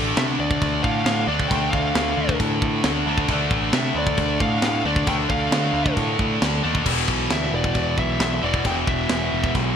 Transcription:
Already playing: picked electric bass A1, distorted electric guitar D3 A3 D4
0.17 picked electric bass C3, lead electric guitar E5, snare, china
0.39 picked electric bass D2, lead electric guitar D5
0.51 kick
0.61 picked electric bass D2, kick, china
0.83 picked electric bass A2, lead electric guitar F5, kick
1.05 picked electric bass A2, lead electric guitar F5, snare, china
1.27 picked electric bass D2, distorted electric guitar D3 A3 D4, lead electric guitar D5
1.40 kick
1.48 picked electric bass D2, distorted electric guitar D3 A3, lead electric guitar G5, kick, china
1.53 distorted electric guitar D4
1.70 picked electric bass D2, lead electric guitar F5, kick
1.95 picked electric bass D2, snare, china
2.17 picked electric bass D2
2.29 kick
2.40 picked electric bass A2, kick, china
2.62 picked electric bass A2, kick
2.84 picked electric bass D2, snare, china
3.06 picked electric bass D2, distorted electric guitar D3 A3 D4
3.18 kick
3.28 picked electric bass D2, distorted electric guitar D3 A3 D4, kick, china
3.51 picked electric bass A1, kick
3.73 picked electric bass C3, lead electric guitar E5, snare, china
3.95 picked electric bass D2, lead electric guitar D5
4.07 kick
4.17 picked electric bass D2, kick, china
4.40 picked electric bass A2, lead electric guitar F5, kick
4.62 picked electric bass A2, lead electric guitar F5, snare, china
4.85 picked electric bass D2, distorted electric guitar D3 A3 D4, lead electric guitar D5
4.96 kick
5.07 picked electric bass D2, distorted electric guitar D3 A3 D4, lead electric guitar G5, kick, china
5.30 picked electric bass D2, lead electric guitar F5, kick
5.51 picked electric bass D2, snare, china
5.73 picked electric bass D2
5.86 kick
5.97 picked electric bass A2, kick, china
6.19 picked electric bass A2, kick
6.42 picked electric bass D2, snare, china
6.63 picked electric bass D#2, distorted electric guitar D3 A3 D4
6.75 kick
6.85 picked electric bass E1, distorted electric guitar E2 B2 E3, kick, china, crash
7.08 picked electric bass B1, kick
7.30 picked electric bass D2, lead electric guitar E5, snare, china
7.52 picked electric bass E1, lead electric guitar D5
7.64 kick
7.75 picked electric bass E1, kick, china
7.98 picked electric bass B1, lead electric guitar E5, kick
8.20 picked electric bass B1, lead electric guitar E5, snare, china
8.42 picked electric bass E1, distorted electric guitar E2 B2 E3, lead electric guitar D5
8.54 kick
8.65 picked electric bass E1, distorted electric guitar E2 B2 E3, lead electric guitar G5, kick, china
8.87 picked electric bass E1, lead electric guitar E5, kick
9.09 picked electric bass E1, snare, china
9.32 picked electric bass E1
9.44 kick
9.55 picked electric bass B1, kick, china

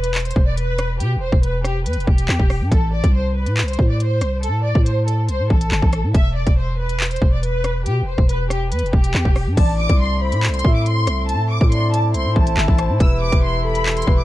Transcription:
Already playing: 808-style bass E1, violin section B4
0.04 closed hi-hat
0.15 clap, closed hi-hat
0.20 closed hi-hat
0.25 violin section C5, closed hi-hat
0.31 closed hi-hat
0.36 808-style bass E1, kick
0.46 violin section D5
0.57 violin section B4, closed hi-hat
0.78 cross-stick, closed hi-hat
1.00 808-style bass B2, violin section G4, closed hi-hat
1.16 808-style bass E1
1.22 violin section C5
1.32 808-style bass E1, kick
1.43 violin section B4, closed hi-hat
1.64 violin section G4, cross-stick, closed hi-hat
1.86 808-style bass E2, violin section B4, closed hi-hat
1.93 808-style bass E1, closed hi-hat
2.00 closed hi-hat
2.07 808-style bass E1, violin section G4, kick
2.18 closed hi-hat
2.29 808-style bass E2, clap
2.39 808-style bass E1, kick
2.50 cross-stick, open hi-hat
2.61 808-style bass G2
2.71 808-style bass A1, violin section A4, kick, closed hi-hat
2.93 violin section D5
3.04 808-style bass C2, kick, closed hi-hat
3.14 violin section C5
3.36 violin section B4
3.46 808-style bass A2, closed hi-hat
3.57 clap, closed hi-hat
3.63 808-style bass C2, closed hi-hat
3.68 violin section C5, closed hi-hat
3.73 closed hi-hat
3.79 808-style bass A2, kick
3.89 violin section D5
4.00 violin section C5, closed hi-hat
4.21 808-style bass C2, cross-stick, closed hi-hat
4.43 violin section A4, closed hi-hat
4.48 808-style bass A2
4.65 violin section D5
4.75 808-style bass A2, kick
4.85 violin section C5, closed hi-hat
5.07 violin section A4, closed hi-hat
5.29 808-style bass C2, violin section C5, closed hi-hat
5.39 808-style bass A2
5.50 808-style bass A1, violin section A4, kick
5.61 closed hi-hat
5.71 808-style bass G1, clap
5.82 808-style bass A1, kick
5.93 cross-stick, closed hi-hat
6.04 808-style bass A2
6.14 808-style bass E1, violin section E5, kick, closed hi-hat
6.36 violin section D5
6.47 808-style bass E1, kick, closed hi-hat
6.58 violin section C5
6.79 violin section B4
6.89 closed hi-hat
7.00 clap, closed hi-hat
7.06 closed hi-hat
7.10 violin section C5, closed hi-hat
7.16 closed hi-hat
7.22 808-style bass E1, kick
7.32 violin section D5
7.43 violin section B4, closed hi-hat
7.64 cross-stick, closed hi-hat
7.86 808-style bass B2, violin section G4, closed hi-hat
8.02 808-style bass E1
8.07 violin section C5
8.18 808-style bass E1, kick
8.29 violin section B4, closed hi-hat
8.50 violin section G4, cross-stick, closed hi-hat
8.71 808-style bass E2, violin section B4, closed hi-hat
8.79 808-style bass E1, closed hi-hat
8.86 closed hi-hat
8.92 808-style bass E1, violin section G4, kick
9.04 closed hi-hat
9.14 808-style bass E2, clap
9.25 808-style bass E1, kick
9.36 cross-stick, open hi-hat
9.47 808-style bass G2
9.57 808-style bass A1, brass ensemble A3 C4 E4, soft synth lead D5, violin section A5, kick, closed hi-hat, crash
9.79 violin section D6
9.89 808-style bass C2, kick, closed hi-hat
10.00 violin section C6
10.21 soft synth lead C5, violin section B5
10.32 808-style bass A2, closed hi-hat
10.43 clap, closed hi-hat
10.48 808-style bass C2, closed hi-hat
10.54 violin section C6, closed hi-hat
10.59 closed hi-hat
10.64 808-style bass A2, soft synth lead E5, kick
10.75 violin section D6
10.86 violin section C6, closed hi-hat
11.07 808-style bass C2, cross-stick, closed hi-hat
11.28 violin section A5, closed hi-hat
11.34 808-style bass A2
11.50 violin section D6
11.61 808-style bass A2, kick
11.71 soft synth lead D5, violin section C6, closed hi-hat
11.92 violin section A5, closed hi-hat
12.14 808-style bass C2, soft synth lead C5, violin section C6, closed hi-hat
12.25 808-style bass A2
12.36 808-style bass A1, violin section A5, kick
12.47 closed hi-hat
12.57 808-style bass G1, soft synth lead E5, clap
12.68 808-style bass A1, kick
12.78 soft synth lead C5, cross-stick, closed hi-hat
12.89 808-style bass A2
13.00 808-style bass E1, brass ensemble E3 G4 B4, soft synth lead B4, violin section E6, kick, closed hi-hat
13.21 violin section D6
13.32 808-style bass E1, kick, closed hi-hat
13.44 violin section C6
13.64 soft synth lead A4, violin section B5
13.75 closed hi-hat
13.86 clap, closed hi-hat
13.91 closed hi-hat
13.96 violin section C6, closed hi-hat
14.02 closed hi-hat
14.07 808-style bass E1, soft synth lead B4, kick
14.18 violin section D6

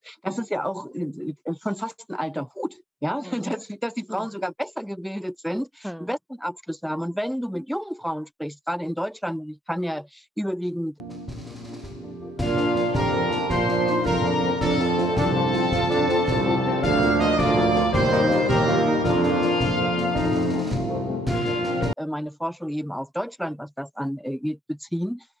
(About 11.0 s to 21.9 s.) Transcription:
Already playing: tuba F2, euphonium A#3, woodwind section D4
11.09 french horn section A#3 D4 F4, trumpet section D5, snare
11.28 tuba A#2, woodwind section F4, concert bass drum, snare
11.46 french horn section A#3 D4 F4, trumpet section D5
11.65 french horn section A#3 D4 F4, trumpet section D5
11.83 tuba F2, woodwind section G4, concert bass drum, snare
12.02 french horn section A#3 D4 F4, trumpet section D5
12.20 french horn section A#3 D4 F4, trumpet section D5
12.38 tuba A#2, trombone section F3 D4, euphonium D4, trumpet section F4, woodwind section F4, piccolo F5, concert bass drum, snare, crash
12.57 french horn section F3 A#3 D4, snare
12.76 french horn section F3 A#3 D4, snare
12.94 tuba F2, euphonium G4, trumpet section A#4, woodwind section A#4, piccolo A#5, concert bass drum, snare
13.13 french horn section F3 A#3 D4
13.31 french horn section F3 A#3 D4, snare
13.49 tuba A#2, euphonium F4, trumpet section C5, woodwind section C5, piccolo C6, concert bass drum, snare
13.68 french horn section F3 A#3 D4, euphonium D4, snare
13.86 french horn section F3 A#3 D4, euphonium D#4, snare
14.05 tuba F2, euphonium F4, woodwind section A#4, trumpet section A#4, piccolo A#5, concert bass drum, snare
14.23 french horn section F3 A#3 D4, euphonium D4
14.42 french horn section F3 A#3 D4, euphonium C4
14.60 tuba F2, trombone section F3 C4, euphonium D4, trumpet section A4, woodwind section A4, piccolo A5, concert bass drum, snare, crash
14.79 french horn section F3 C4 F4, euphonium C4, snare
14.97 french horn section F3 C4 F4, euphonium A3, snare
15.16 tuba C2, euphonium D4, woodwind section A4, trumpet section A4, piccolo A5, concert bass drum, snare
15.35 french horn section F3 C4 F4, euphonium C4
15.53 french horn section F3 C4 F4, euphonium C4, snare
15.72 tuba F2, euphonium F4, concert bass drum, snare
15.90 french horn section F3 C4 F4, euphonium D4, snare
16.09 french horn section F3 C4 F4, euphonium C4, snare
16.27 tuba C2, euphonium D4, concert bass drum, snare
16.46 french horn section F3 C4 F4, euphonium C4
16.64 french horn section F3 C4 F4, euphonium C4
16.83 tuba D2, trombone section F3 A#3, euphonium D4, woodwind section F5, trumpet section F5, piccolo F6, concert bass drum, snare, crash
17.01 french horn section F3 A#3 F4, snare
17.19 french horn section F3 A#3 F4, trumpet section D#5, woodwind section D#5, piccolo D#6, snare
17.38 tuba D2, euphonium F4, woodwind section D5, trumpet section D5, piccolo D6, concert bass drum, snare
17.56 french horn section F3 A#3 F4
17.75 french horn section F3 A#3 F4, snare
17.93 tuba D#2, trombone section G3, euphonium G4, woodwind section C5, trumpet section C5, piccolo C6, concert bass drum, snare
18.12 french horn section G3 A#3 D#4, euphonium D#4, snare
18.30 french horn section G3 A#3 D#4, euphonium F4, snare
18.48 tuba D#2, euphonium G4, trumpet section A#4, woodwind section A#4, piccolo A#5, concert bass drum, snare
18.67 french horn section G3 A#3 D#4, euphonium F4
18.85 french horn section G3 A#3 D#4, euphonium D#4
19.04 tuba F2, trombone section F3 A#3, euphonium D4, trumpet section F4, woodwind section F4, piccolo F5, concert bass drum, snare, crash
19.23 french horn section F3 A#3 D4, snare
19.42 french horn section F3 A#3 D4, snare
19.60 tuba F2, euphonium A#3, concert bass drum, snare
19.78 french horn section F3 A#3 D4
19.97 french horn section F3 A#3 D4, snare
20.15 tuba F2, trombone section A3, euphonium D#4, concert bass drum, snare
20.34 french horn section F3 A3 C4
20.53 french horn section F3 A3 C4
20.71 tuba C2, euphonium F4, concert bass drum, snare
20.89 french horn section F3 A3 C4
21.08 french horn section F3 A3 C4
21.26 tuba A#2, trombone section F3 D4, euphonium A#3, trumpet section F4, woodwind section F4, piccolo F5, concert bass drum, snare, crash
21.45 french horn section F3 A#3 D4, euphonium D4, snare
21.63 french horn section F3 A#3 D4, euphonium C4, snare
21.81 tuba F2, euphonium D4, woodwind section A#4, trumpet section A#4, piccolo A#5, concert bass drum, snare

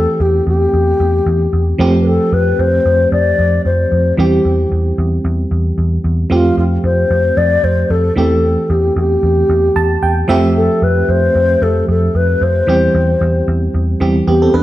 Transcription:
Already playing: fm electric piano E3 A3 C4 G4, alto flute A4
0.20 picked electric bass E2, alto flute G4
0.47 picked electric bass E2, alto flute G4
0.73 picked electric bass E2
1.00 picked electric bass E2
1.26 picked electric bass E2
1.53 picked electric bass E2
1.78 picked electric bass F2, fm electric piano F3 A3 C4 G4
2.01 alto flute B4
2.07 alto flute A4
2.32 picked electric bass F2, alto flute B4
2.59 picked electric bass F2, alto flute C5
2.85 picked electric bass F2
3.12 picked electric bass F2, alto flute D5
3.39 picked electric bass F2
3.65 picked electric bass F2, alto flute C5
3.92 picked electric bass F2
4.17 picked electric bass E2, fm electric piano E3 G3 C4 G4, alto flute G4
4.45 picked electric bass E2
4.72 picked electric bass E2
4.98 picked electric bass E2
5.25 picked electric bass E2
5.51 picked electric bass E2
5.78 picked electric bass E2
6.04 picked electric bass E2
6.30 picked electric bass F2, fm electric piano F3 A3 C4 G4, alto flute F4
6.57 picked electric bass F2, alto flute F4
6.84 picked electric bass F2, alto flute C5
7.10 picked electric bass F2
7.37 picked electric bass F2, alto flute D5
7.64 picked electric bass F2, alto flute C5
7.90 picked electric bass F2, alto flute A4
8.16 picked electric bass E2, fm electric piano E3 A3 C4 G4, alto flute A4
8.70 picked electric bass E2, alto flute G4
8.96 picked electric bass E2, alto flute G4
9.23 picked electric bass E2
9.49 picked electric bass E2
9.76 picked electric bass E2, fm electric piano A5
10.03 picked electric bass E2, fm electric piano G5
10.28 picked electric bass F2, fm electric piano F3 A3 C4 G4 E5
10.57 alto flute A4
10.82 picked electric bass F2, alto flute B4
11.09 picked electric bass F2, alto flute C5
11.35 picked electric bass F2
11.62 picked electric bass F2, alto flute A4
11.88 picked electric bass F2, alto flute A4
12.15 picked electric bass F2, alto flute B4
12.41 picked electric bass F2, alto flute C5
12.67 picked electric bass E2, fm electric piano E3 G3 C4 G4
12.95 picked electric bass E2
13.21 picked electric bass E2
13.48 picked electric bass E2
13.74 picked electric bass E2
14.00 picked electric bass E2, fm electric piano E3 G3 C4 G4
14.27 picked electric bass E2, fm electric piano B3 G4, alto flute G4
14.42 fm electric piano C4 A4
14.54 picked electric bass E2, fm electric piano D4 B4, alto flute B4

